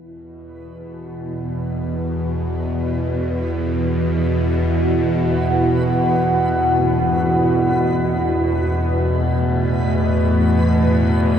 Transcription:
Already playing: synth drone E2 B2, analog synth pad E4 B4, synth texture B4
3.98 analog synth pad F#5
6.79 tam-tam
9.13 analog synth pad A3
9.65 analog synth pad E4

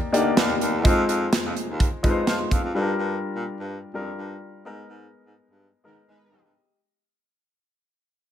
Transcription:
Already playing: grand piano A#3 D#4 G4 A#4 D5 G5
0.12 baritone saxophone D2, grand piano A#3 D#4 G4 D5, closed hi-hat
0.37 baritone saxophone D#2, snare, closed hi-hat
0.61 baritone saxophone D#2, closed hi-hat
0.84 baritone saxophone F2, grand piano G#3 D#4 F4 C5, kick, closed hi-hat
1.08 baritone saxophone F2, closed hi-hat
1.33 snare, closed hi-hat
1.45 baritone saxophone F2
1.57 closed hi-hat
1.69 baritone saxophone D#2
1.80 kick, closed hi-hat
2.03 baritone saxophone F2, grand piano G#3 D#4 F4 B4, kick, closed hi-hat
2.10 grand piano C5
2.27 baritone saxophone F3, grand piano C6, snare, closed hi-hat
2.51 baritone saxophone F2, grand piano F5, kick, closed hi-hat
2.64 baritone saxophone F2
2.75 baritone saxophone G2, grand piano G3 D4 F4 A4
2.82 grand piano A#4
2.99 baritone saxophone G2
3.36 baritone saxophone A#2
3.59 baritone saxophone G2
3.94 baritone saxophone F2, grand piano G3 D4 F4 A#4
4.18 baritone saxophone G2
4.65 baritone saxophone G#2, grand piano G#3 B3 D#4 A#4
4.89 baritone saxophone G#2
5.26 baritone saxophone G#2
5.50 baritone saxophone G2
5.84 baritone saxophone G#2, analog polysynth D#3 B3 A#4, grand piano G#3 B3 D#4 A#4
6.08 baritone saxophone G#3, analog polysynth G#3 D#4 B4, grand piano D#4 B4
6.32 baritone saxophone G#2, grand piano G4 D#5
6.45 baritone saxophone G2

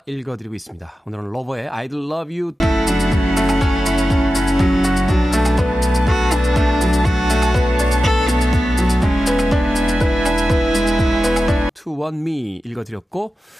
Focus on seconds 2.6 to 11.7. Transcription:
Already playing: sub bass F#1, felt piano A3 C#4 A4, cello E4, string quartet E4 A4 F#5
2.62 felt piano A3, kick, shaker
2.87 felt piano F#3, cello D4, shaker
3.00 shaker
3.12 cello C#4, kick, shaker
3.37 felt piano A3, shaker
3.49 low woodblock, shaker
3.61 felt piano C#4, kick, shaker
3.86 felt piano E4, shaker
3.98 shaker
4.10 felt piano C#4, kick, shaker
4.35 cello C#4, felt piano C#4, shaker
4.47 shaker
4.59 felt piano F#3, kick, shaker
4.84 felt piano F#4, shaker
4.97 shaker
5.08 sub bass B1, felt piano F#3, cello D4, string quartet D4 B4 A5, kick, shaker
5.33 felt piano A3, shaker
5.45 low woodblock, shaker
5.58 felt piano B3, kick, shaker
5.82 shaker
5.95 shaker
6.07 cello F#4, felt piano A4, kick, shaker
6.32 felt piano B3, cello D4, low woodblock, shaker
6.44 shaker
6.56 felt piano A3, kick, shaker
6.81 felt piano F#3, shaker
6.93 shaker
7.05 cello F#4, string quartet C#5, kick, shaker
7.30 felt piano A3, shaker
7.42 low woodblock, shaker
7.54 felt piano B3, kick, shaker
7.79 felt piano D4, shaker
7.91 shaker
8.04 felt piano B3, cello A4, kick, shaker
8.28 felt piano A3, cello B3, shaker
8.41 shaker
8.53 kick, shaker
8.78 felt piano F#3, shaker
8.90 shaker
9.02 sub bass E1, felt piano G#3, cello C#4, string quartet E4 E5 G#5, kick, shaker
9.27 felt piano B3, shaker
9.39 low woodblock, shaker
9.51 cello B3, felt piano D4, kick, shaker
9.76 shaker
9.88 shaker
10.01 cello E4, felt piano B4, kick, shaker
10.25 felt piano D4, low woodblock, shaker
10.38 shaker
10.50 felt piano B3, kick, shaker
10.75 felt piano G#3, shaker
10.87 shaker
10.99 string quartet C#5, kick, shaker
11.24 felt piano B3, shaker
11.36 low woodblock, shaker
11.48 felt piano D4, kick, shaker

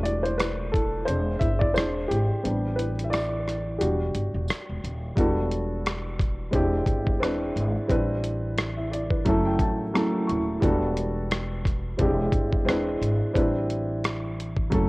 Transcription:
Already playing: upright bass E1, upright piano G3 A3 D4 F#4 B4
0.03 upright piano D5, closed hi-hat
0.23 upright piano C5, closed hi-hat
0.38 upright piano B4, cross-stick, closed hi-hat, tambourine
0.72 upright piano A4, kick, closed hi-hat
1.05 upright bass E1, upright piano G#3 C4 D4 C5, closed hi-hat
1.39 upright bass G1, upright piano E5, kick, closed hi-hat
1.59 upright piano D5, kick
1.74 upright bass E1, upright piano G#3 C4 D4 C5, cross-stick, tambourine
1.78 closed hi-hat
2.08 upright bass G#1, upright piano G4, closed hi-hat
2.43 upright bass A1, upright piano G3 B3 C4 D4, closed hi-hat
2.76 upright piano B4, closed hi-hat
2.99 closed hi-hat
3.04 upright piano E5
3.10 upright piano D5, cross-stick, closed hi-hat, tambourine
3.48 cross-stick, closed hi-hat
3.79 upright bass E1, upright piano G3 D4 F#4 G4, closed hi-hat
4.15 upright bass G1, closed hi-hat
4.35 upright bass E1
4.48 cross-stick, closed hi-hat, tambourine
4.69 upright bass E1
4.84 upright bass D#1, closed hi-hat
5.16 upright bass E1, upright piano G3 B3 D4 F#4 A4, kick, closed hi-hat
5.52 closed hi-hat
5.86 cross-stick, closed hi-hat
6.19 kick, cross-stick, closed hi-hat
6.51 upright bass E1, upright piano G#3 C4 D4 E4, kick, closed hi-hat
6.55 upright piano G4
6.86 upright bass G1, kick, closed hi-hat
7.07 kick
7.19 upright bass E1, upright piano G#3 C4 D4 E4 B4, cross-stick
7.24 closed hi-hat
7.56 upright bass G#1, closed hi-hat
7.87 upright bass A1, upright piano G3 C4 D4 E4 B4, kick, closed hi-hat
8.24 closed hi-hat
8.58 cross-stick, closed hi-hat
8.77 upright piano E5
8.92 upright piano D5, closed hi-hat
9.10 upright piano B4, kick
9.25 upright bass F#1, upright piano F#3 A3 C#4 E4 A4 E5, kick, closed hi-hat
9.45 upright piano G5
9.59 upright bass A1, upright piano A5, kick, closed hi-hat
9.94 upright piano F#3 A3 C#4 E4 A5, cross-stick, closed hi-hat
9.98 upright piano A4
10.27 upright bass D#1, upright piano C#6, closed hi-hat
10.60 upright bass E1, upright piano G3 B3 D4 F#4 A4, kick, closed hi-hat
10.97 closed hi-hat
11.31 cross-stick, closed hi-hat
11.65 kick, cross-stick, closed hi-hat
11.97 upright bass E1, upright piano G3 C4 D4 E4, kick, closed hi-hat
12.01 upright piano G#3 G4
12.32 upright bass G1, kick, closed hi-hat
12.53 kick
12.65 upright bass E1, upright piano G#3 C4 D4 E4 B4, cross-stick
12.69 closed hi-hat
13.02 upright bass G#1, closed hi-hat
13.33 upright bass A1, upright piano G3 C4 D4 E4, kick, closed hi-hat
13.38 upright piano B4
13.70 closed hi-hat
14.04 cross-stick, closed hi-hat
14.40 closed hi-hat
14.57 kick
14.70 upright bass F#1, upright piano F#3 A3 C#4 E4, kick, closed hi-hat
14.74 upright piano A4

